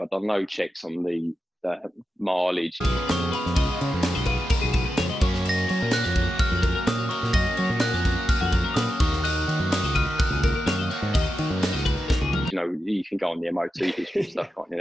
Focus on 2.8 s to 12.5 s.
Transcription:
Already playing: B1 C#3 G#3 B3 F4 D#6
2.84 B4, kick, crash
2.97 B4
3.08 F2 C#5 C#6, snare, crash
3.20 D#5
3.32 B4 B5, crash
3.46 F2, snare
3.55 C#2 C#3 G#3 B3 F4 D#5, kick, crash
3.79 C#3 C#5, crash
3.91 F2 B4
4.03 snare, crash
4.15 B1 D#5, snare
4.25 G#3 B3 F4 B4, kick, crash
4.30 C#3
4.50 A#4, kick, crash
4.61 B1 G#4
4.73 B4, kick, crash
4.85 B4
4.97 F2 C#5, snare, crash
5.10 D#5
5.20 F#2 F#3 A#3 C#4 F#4 C#5, kick, crash
5.34 snare
5.45 D#5, crash
5.49 A#6
5.68 F#3 C#5, crash
5.81 A#2 A#4
5.91 F#3 A#3 C#4 F#6, snare, crash
5.95 F#4
6.04 F2 C#5, snare
6.15 A#4, kick, crash
6.39 G#4 F6, kick, crash
6.51 F2 F#4
6.62 A#4, kick, crash
6.75 A#4
6.87 A#2 C#5 D#6, snare, crash
6.98 C#5
7.09 F#3 A#3 C#4 A#4 C#6, crash
7.13 F#4
7.23 A#2, snare
7.33 F#2 D#5 A#6, kick, crash
7.57 F#3 C#5, crash
7.70 A#2 A#4
7.80 F#3 A#3 F#6, snare, crash
7.84 C#4 F#4
7.93 F2 C#5, snare
8.05 A#4, kick, crash
8.28 G#4 F6, kick, crash
8.41 F2 F#4
8.52 A#4, kick, crash
8.64 A#4
8.74 A#2 B4 D#6, snare, crash
8.88 C#5
9.00 D#2 D#3 A#3 D#4 F#4 A#4 C#6, kick, crash
9.13 snare
9.24 D#5 F#6, crash
9.48 D#3 C#5, crash
9.60 F#2 B4
9.71 D#3 A#3 D#4 D#6, snare, crash
9.75 F#4
9.83 C#2 D#5, snare
9.95 B4 F6, kick, crash
10.19 A#4 F#6, kick, crash
10.31 C#2 G#4
10.44 A#4, kick, crash
10.56 A#4
10.66 F#2 C#5, snare, crash
10.78 D#5
10.90 D#3 A#3 D#4 C#5, crash
10.94 F#4
11.02 G#2
11.14 D#2 D#5, kick, crash
11.37 D#3 C#5, crash
11.50 F#2 B4
11.60 D#3 A#3 D#4 F#4, snare, crash
11.73 C#2 D#5, snare
11.85 B4, kick, crash
12.08 A#4, kick, snare
12.21 C#2 G#4
12.33 A#4, high tom
12.45 A#4

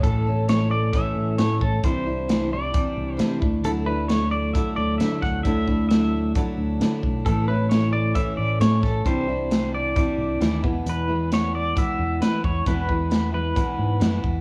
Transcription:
0.03 A1 A2 E3 A3 C#4 A4, kick, closed hi-hat
0.27 A3 C#4 A4
0.49 E3 A3 C#4 A4 C#5, snare, closed hi-hat
0.71 D5
0.93 A2 E3 A3 C#4 A4 E5, kick, closed hi-hat
1.16 A1
1.38 A2 E3 A3 C#4 A4 C#5, snare, closed hi-hat
1.61 A1 A3 C#4 A4, kick
1.84 C2 C3 E3 G3 D4 E4 C5, kick, closed hi-hat
2.06 G3 D4 E4
2.28 E3 G3 D4 E4, snare, closed hi-hat
2.51 G3 D4 E4 D5
2.73 C3 E3 G3 D4 E4, kick, closed hi-hat
2.97 C2
3.14 E3 C5
3.18 C3 G3 D4 E4, snare, closed hi-hat
3.41 D2 A3 D4 E4, kick
3.64 D2 D3 F#3 A3 D4 E4 A4, closed hi-hat
3.86 A3 D4 E4 B4
4.09 F#3 A3 D4 E4 C#5, snare, closed hi-hat
4.31 D5
4.53 D3 F#3 A3 D4 E4 E5, kick, closed hi-hat
4.76 D2 D5
4.98 D3 F#3 A3 D4 E4 E5, snare, closed hi-hat
5.22 D2 F#5, kick, snare
5.43 D2 D3 F#3 A3 D4 E4 E5, kick, closed hi-hat
5.67 A3 D4 E4, kick
5.89 F#3 A3 D4 E5, snare, closed hi-hat
5.93 E4
6.35 D3 F#3 A3 D4 E4, kick, closed hi-hat
6.58 D2
6.80 D3 F#3 A3 D4 E4, snare, closed hi-hat
7.03 B1, kick
7.25 A1 A2 E3 A3 C#4 E4 A4, kick, closed hi-hat
7.48 A3 C#4 E4 B4
7.69 E3 A3 C#4 E4 C#5, snare, closed hi-hat
7.93 D5
8.15 A2 E3 A3 C#4 E4 E5, kick, closed hi-hat
8.37 A1 D5
8.60 A2 E3 A3 C#4 E4 C#5, snare, closed hi-hat
8.83 A1 A4, kick, snare
9.05 C2 C3 E3 G3 D4 E4 C5, kick, closed hi-hat
9.28 G3 D4 E4
9.50 E3 G3 D4 E4, snare, closed hi-hat
9.75 D5
9.95 C3 E3 G3 D4 E4, kick, closed hi-hat
10.18 C2
10.40 D#2 E3 G3 D4 E4, snare, closed hi-hat
10.62 E2 B2 E3 G#3 B3 E4, kick
10.86 E2 B4, closed hi-hat
11.07 E3 G#3 B3 E4
11.31 E3 G#3 B3 E4 C#5, snare, closed hi-hat
11.55 D5
11.75 E2 B2 E3 G#3 B3 E4 E5, kick, closed hi-hat
11.99 E2
12.21 E3 G#3 B3 E4 B4, snare, closed hi-hat
12.44 E2 C#5, kick
12.66 E2 B2 E3 G#3 B3 E4 B4, kick, closed hi-hat
12.88 E3 G#3 B3 E4, kick
13.10 E3 G#3 B3 E4, snare, closed hi-hat
13.32 E3 G#3 B3 E4 B4
13.55 E2 B2 E3 G#3 B3 E4, kick, closed hi-hat
13.79 G#2
14.00 F#2 E3 G#3 B3 E4, snare, closed hi-hat
14.24 E2, kick

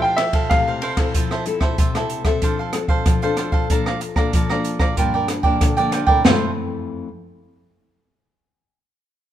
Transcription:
Already playing: F3 A3 E4 G4
0.02 A4 C5 F5 G5
0.17 E5, muted cavaquinho stroke, cross-stick, ride
0.33 A4 C5 F5, kick, ride
0.50 C3 A3 E4 G4 F5, kick, cross-stick, ride
0.68 A4 C5 F5
0.82 E4 A4 C5 F5, ride
0.97 C4 E4 A4 C5 F5, kick, cross-stick, ride
1.14 F3 F4 A4 C5 E5, kick, closed hi-hat
1.31 A4 C5 E5, cross-stick
1.46 C4 E4 A4, muted cavaquinho stroke, closed hi-hat
1.60 A4 C5 E5, kick, cross-stick
1.78 C3 F4 A4 C5 E5, kick, closed hi-hat
1.95 C4 E4 A4 C5 E5, cross-stick, closed hi-hat
2.10 closed hi-hat
2.25 C4 D4 A4 C5 E5, kick, cross-stick, closed hi-hat
2.42 F3 D4 A4 C5 F5, kick, closed hi-hat
2.59 A4 C5 F5
2.73 C4 D4 A4, muted cavaquinho stroke, cross-stick, closed hi-hat
2.88 A4 C5 F5, kick
3.06 F3, kick, cross-stick, closed hi-hat
3.22 C4 D4 A4 C5 F5, closed hi-hat
3.37 D4 A4 C5 F5, cross-stick, closed hi-hat
3.52 A4 C5 F5, kick
3.70 F3 A#3 D4 A4 D5 F5 A#5, kick, closed hi-hat
3.86 D5 F5 A#5, cross-stick
4.01 muted cavaquinho stroke, closed hi-hat
4.16 A#3 D4 A4 D5 F5 A#5, kick, cross-stick
4.33 F3 A4 D5 F5 A#5, kick, closed hi-hat
4.50 A#3 D4 D5 F5 A#5, cross-stick
4.65 closed hi-hat
4.80 D5 F5 A#5, kick, cross-stick
4.97 G2 F3 A#3 D4 F4 A#4 D5 G5, kick, closed hi-hat
5.14 A#4 D5 G5
5.28 muted cavaquinho stroke, cross-stick, closed hi-hat
5.43 F3 A#3 D4 A#4 D5 G5, kick
5.61 D3, kick, cross-stick, closed hi-hat
5.77 F3 A#3 D4 A#4 D5 G5, closed hi-hat
5.92 F4 A#4 D5 G5, cross-stick, closed hi-hat
6.07 E3 A3 C4 A#4 D5 G5, kick
6.24 F2 E3 A3 C4 F4 A4 C5 E5, snare, floor tom

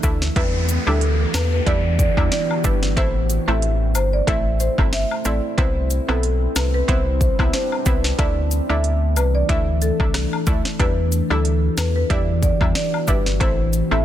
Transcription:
Already playing: E3 A3 D4
0.03 D2 A3 D4 E4, kick, closed hi-hat, cabasa
0.22 snare
0.36 E2 E3 G3 B3 D4 E4 F#4 G4 B4, kick, closed hi-hat, downlifter, high woodblock
0.69 closed hi-hat, cabasa
0.87 D2 G3 D4 E4 A4, high woodblock
1.01 closed hi-hat
1.34 E2 B4, snare, closed hi-hat, cabasa, high woodblock
1.52 B4
1.66 E2 G3 D4 E4 D5, kick, closed hi-hat
1.99 D5, kick, closed hi-hat, cabasa
2.17 E2 G3 D4 E4, kick, high woodblock
2.32 D5, snare, closed hi-hat
2.51 high woodblock
2.64 G1 G3 D4 E4 B4, kick, closed hi-hat, cabasa
2.83 snare
2.97 A1 A3 C4 E4 C5, kick, closed hi-hat, high woodblock
3.30 closed hi-hat, cabasa
3.48 A1 A3 C4 E4 E5, high woodblock
3.62 closed hi-hat
3.95 G1 C5, closed hi-hat, cabasa, high woodblock
4.13 D5
4.27 A1 A3 C4 E4 E5, kick, closed hi-hat
4.60 C5, closed hi-hat, cabasa
4.78 G1 A3 C4 E4, kick, high woodblock
4.93 E5, snare, closed hi-hat
5.11 high woodblock
5.25 A1 A3 C4 E4 D5, closed hi-hat, cabasa
5.58 C2 G3 B3 C4 D4 E4 C5, kick, closed hi-hat, high woodblock
5.90 closed hi-hat, cabasa
6.08 B1 B3 C4 E4 A4, high woodblock
6.23 closed hi-hat
6.56 C2 B4, snare, closed hi-hat, cabasa, high woodblock
6.74 B4
6.88 C2 B3 C4 E4 C5, kick, closed hi-hat
7.21 C5, kick, closed hi-hat, cabasa
7.39 C2 B3 C4 E4, kick, high woodblock
7.53 C5, snare, closed hi-hat
7.72 high woodblock
7.86 C2 B3 C4 E4 B4, kick, closed hi-hat, cabasa
8.04 snare
8.18 D2 E3 A3 D4 E4 D5, kick, closed hi-hat, high woodblock
8.51 closed hi-hat, cabasa
8.69 D2 A3 D4 E4 E5, high woodblock
8.84 closed hi-hat
9.16 C2 B4, closed hi-hat, cabasa, high woodblock
9.35 D5
9.49 D2 A3 D4 E4 E5, kick, closed hi-hat
9.82 A4, closed hi-hat, cabasa
10.00 C2 A3 D4 E4, kick, high woodblock
10.14 cross-stick, snare, closed hi-hat
10.33 high woodblock
10.47 D2 A3 D4 E4, kick, closed hi-hat, cabasa
10.65 snare
10.79 E2 E3 G3 B3 D4 E4 F#4 G4 B4, kick, closed hi-hat, high woodblock
11.12 closed hi-hat, cabasa
11.30 D2 G3 D4 E4 A4, high woodblock
11.45 closed hi-hat
11.77 E2 B4, snare, closed hi-hat, cabasa, high woodblock
11.96 B4
12.10 E2 G3 D4 E4 D5, kick, closed hi-hat
12.43 D5, kick, closed hi-hat, cabasa
12.61 E2 G3 D4 E4, kick, high woodblock
12.75 D5, snare, closed hi-hat
12.94 high woodblock
13.07 G1 G3 D4 E4 B4, kick, closed hi-hat, cabasa
13.26 snare
13.40 A1 A3 C4 E4 C5, kick, closed hi-hat, high woodblock
13.73 closed hi-hat, cabasa
13.91 A1 A3 C4 E4 E5, high woodblock

